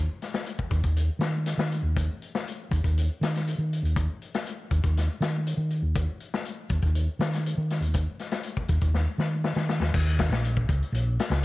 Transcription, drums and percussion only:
0.22 snare soft
0.22 closed hi-hat medium
0.34 snare medium
0.34 closed hi-hat soft
0.46 closed hi-hat medium
0.59 kick medium
0.70 kick medium
0.70 closed hi-hat soft
0.84 kick medium
0.84 closed hi-hat soft
0.96 closed hi-hat medium
1.20 snare medium
1.20 closed hi-hat soft
1.46 snare soft
1.46 closed hi-hat medium
1.59 snare medium
1.72 closed hi-hat soft
1.97 kick medium
1.97 closed hi-hat medium
2.22 closed hi-hat soft
2.35 snare medium
2.48 closed hi-hat medium
2.72 kick medium
2.72 closed hi-hat soft
2.84 kick medium
2.84 closed hi-hat soft
2.98 closed hi-hat medium
3.23 snare medium
3.23 closed hi-hat medium
3.35 snare soft
3.35 closed hi-hat soft
3.47 closed hi-hat medium
3.73 closed hi-hat soft
3.85 closed hi-hat soft
3.96 kick medium
3.96 closed hi-hat medium
4.22 closed hi-hat soft
4.34 snare medium
4.34 closed hi-hat soft
4.46 closed hi-hat medium
4.71 kick medium
4.71 closed hi-hat soft
4.84 kick medium
4.84 closed hi-hat soft
4.97 snare soft
4.97 closed hi-hat medium
5.22 snare medium
5.22 closed hi-hat soft
5.47 closed hi-hat medium
5.70 closed hi-hat soft
5.95 kick medium
5.95 closed hi-hat medium
6.20 closed hi-hat soft
6.34 snare medium
6.45 closed hi-hat medium
6.69 kick medium
6.69 closed hi-hat soft
6.82 kick medium
6.82 closed hi-hat soft
6.95 closed hi-hat medium
7.20 snare medium
7.20 closed hi-hat soft
7.33 snare soft
7.33 closed hi-hat medium
7.46 closed hi-hat medium
7.70 snare soft
7.70 closed hi-hat soft
7.82 closed hi-hat soft
7.94 kick medium
7.94 closed hi-hat medium
8.19 snare soft
8.19 closed hi-hat soft
8.31 snare medium
8.31 closed hi-hat soft
8.43 closed hi-hat medium
8.57 kick medium
8.68 kick medium
8.68 closed hi-hat soft
8.81 kick medium
8.81 closed hi-hat soft
8.94 snare soft
9.19 snare soft
9.44 snare medium
9.56 snare medium
9.69 snare medium
9.82 snare medium
9.94 kick medium
9.94 crash medium
10.08 closed hi-hat soft
10.19 kick medium
10.19 snare medium
10.19 closed hi-hat soft
10.32 snare medium
10.44 closed hi-hat medium
10.57 kick medium
10.69 kick medium
10.69 closed hi-hat soft
10.82 closed hi-hat soft
10.94 closed hi-hat medium
11.19 snare medium
11.19 closed hi-hat medium
11.31 snare medium
11.31 closed hi-hat soft

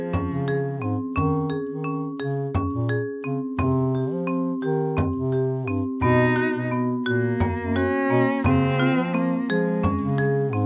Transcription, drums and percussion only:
0.14 frame drum medium
0.48 frame drum soft
1.17 frame drum medium
1.51 frame drum soft
2.54 frame drum medium
2.89 frame drum soft
3.59 frame drum medium
4.98 frame drum medium
5.67 frame drum soft
6.01 frame drum soft
6.36 frame drum soft
7.40 frame drum medium
7.75 frame drum soft
8.44 frame drum medium
8.79 frame drum soft
9.84 frame drum medium
10.18 frame drum soft

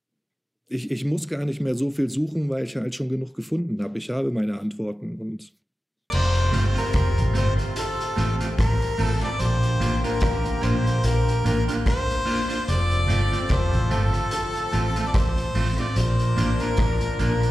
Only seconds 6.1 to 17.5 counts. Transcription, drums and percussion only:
6.12 crash loud
6.35 closed hi-hat soft
6.53 closed hi-hat medium
6.76 closed hi-hat medium
6.93 kick loud
6.93 cross-stick loud
6.93 closed hi-hat medium
7.18 closed hi-hat medium
7.35 closed hi-hat medium
7.59 closed hi-hat medium
7.76 closed hi-hat loud
8.01 closed hi-hat medium
8.18 closed hi-hat medium
8.40 closed hi-hat medium
8.59 kick loud
8.59 cross-stick loud
8.59 closed hi-hat loud
8.82 closed hi-hat medium
8.99 open hi-hat medium
9.21 closed hi-hat medium
9.39 closed hi-hat medium
9.63 closed hi-hat soft
9.81 closed hi-hat medium
10.04 closed hi-hat medium
10.20 kick loud
10.20 cross-stick loud
10.20 closed hi-hat medium
10.45 closed hi-hat medium
10.63 closed hi-hat medium
10.87 closed hi-hat medium
11.03 closed hi-hat loud
11.29 closed hi-hat medium
11.46 closed hi-hat medium
11.68 closed hi-hat medium
11.86 kick loud
11.86 cross-stick loud
11.86 closed hi-hat loud
12.10 closed hi-hat soft
12.27 open hi-hat medium
12.50 closed hi-hat medium
12.68 closed hi-hat medium
12.91 closed hi-hat soft
13.09 closed hi-hat medium
13.33 closed hi-hat medium
13.49 kick loud
13.49 cross-stick loud
13.49 closed hi-hat medium
13.73 closed hi-hat medium
13.91 closed hi-hat medium
14.14 closed hi-hat soft
14.31 closed hi-hat loud
14.55 closed hi-hat soft
14.73 closed hi-hat medium
14.96 closed hi-hat medium
15.14 kick loud
15.14 cross-stick loud
15.14 closed hi-hat loud
15.37 closed hi-hat medium
15.55 open hi-hat medium
15.78 closed hi-hat medium
15.96 closed hi-hat medium
16.19 closed hi-hat soft
16.38 closed hi-hat medium
16.60 closed hi-hat soft
16.77 kick loud
16.77 cross-stick loud
16.77 closed hi-hat medium
17.01 closed hi-hat medium
17.19 closed hi-hat medium
17.43 closed hi-hat soft

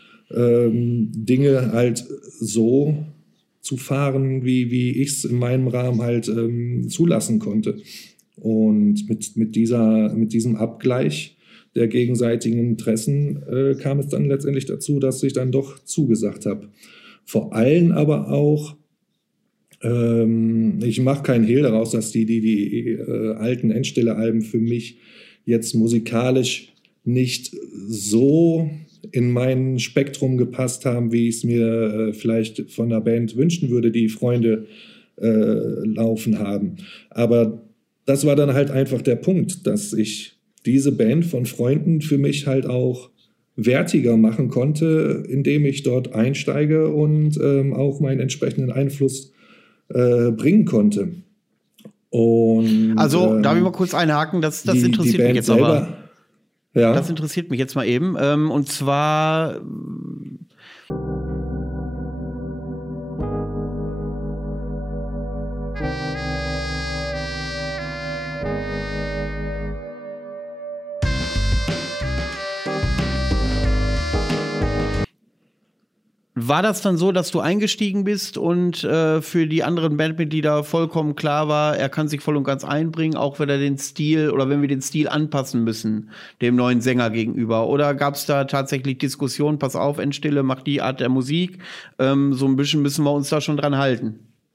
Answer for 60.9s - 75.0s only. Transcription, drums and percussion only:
71.02 kick loud
71.02 crash medium
71.02 ride medium
71.20 snare soft
71.35 ride medium
71.52 kick loud
71.68 snare loud
71.68 ride medium
72.00 ride medium
72.18 snare medium
72.32 ride medium
72.66 ride medium
72.83 kick loud
72.98 snare loud
72.98 ride medium
73.15 ride soft
73.31 kick medium
73.31 ride medium
73.49 snare soft
73.64 kick loud
73.64 ride medium
73.97 ride medium
74.13 kick loud
74.29 snare loud
74.29 ride medium
74.61 kick medium
74.61 ride medium
74.80 snare soft
74.94 ride medium

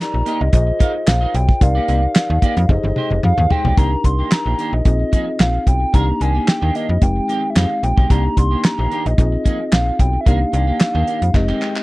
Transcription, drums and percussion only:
0.00 snare loud
0.26 closed hi-hat medium
0.53 kick medium
0.53 closed hi-hat medium
0.80 kick loud
0.80 closed hi-hat medium
1.07 snare loud
1.07 clap medium
1.07 closed hi-hat medium
1.34 closed hi-hat medium
1.49 kick loud
1.61 kick loud
1.61 closed hi-hat medium
1.88 closed hi-hat medium
2.15 snare loud
2.15 clap medium
2.15 closed hi-hat loud
2.42 kick medium
2.42 closed hi-hat medium
2.57 closed hi-hat medium
2.69 kick loud
2.69 high tom medium
2.84 high tom soft
2.96 mid tom medium
3.10 mid tom medium
3.23 mid tom medium
3.38 mid tom medium
3.50 floor tom loud
3.65 floor tom medium
3.78 kick loud
3.78 closed hi-hat medium
4.04 kick medium
4.04 closed hi-hat medium
4.31 snare loud
4.31 clap medium
4.31 closed hi-hat medium
4.59 closed hi-hat medium
4.85 kick loud
4.85 closed hi-hat medium
5.13 kick medium
5.13 closed hi-hat medium
5.40 snare loud
5.40 clap medium
5.40 closed hi-hat medium
5.67 kick medium
5.67 closed hi-hat medium
5.94 kick loud
5.94 closed hi-hat medium
6.21 closed hi-hat medium
6.48 snare loud
6.48 clap medium
6.48 closed hi-hat medium
6.75 closed hi-hat medium
7.02 kick medium
7.02 closed hi-hat medium
7.29 closed hi-hat medium
7.56 snare loud
7.56 clap medium
7.56 closed hi-hat medium
7.83 closed hi-hat medium
7.98 kick medium
8.10 kick loud
8.10 closed hi-hat medium
8.37 kick medium
8.37 closed hi-hat medium
8.64 snare loud
8.64 clap medium
8.64 closed hi-hat medium
8.91 closed hi-hat medium
9.06 closed hi-hat soft
9.18 kick loud
9.18 closed hi-hat medium
9.45 kick medium
9.45 closed hi-hat medium
9.72 snare loud
9.72 clap loud
9.72 closed hi-hat medium
9.99 kick medium
9.99 closed hi-hat medium
10.26 kick loud
10.26 closed hi-hat medium
10.53 closed hi-hat medium
10.80 snare loud
10.80 clap medium
10.80 closed hi-hat medium
11.07 closed hi-hat medium
11.22 closed hi-hat medium
11.34 kick medium
11.34 clap soft
11.49 clap soft
11.62 clap medium
11.76 clap medium

